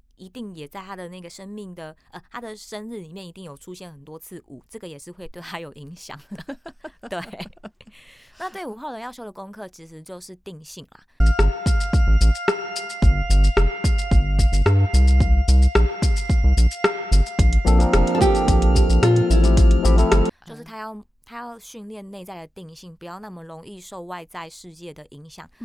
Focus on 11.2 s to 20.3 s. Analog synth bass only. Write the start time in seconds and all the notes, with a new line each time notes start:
Already playing: A1
11.39 G1
12.07 A1
12.21 A1
13.02 G1
13.30 G1
13.57 F1
14.11 G1
14.52 G1
14.66 G2
14.93 C2
15.48 C2
15.75 A#1
16.44 C2
16.57 A#1
17.12 G1
17.39 A#1
17.66 A#1
17.94 F1
18.48 A#1
18.89 A#1
19.03 A#2
19.30 A1
19.85 A1
20.12 G1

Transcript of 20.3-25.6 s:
就是他要。他要训练内在的定性，不要那么容易受外在世界的影响。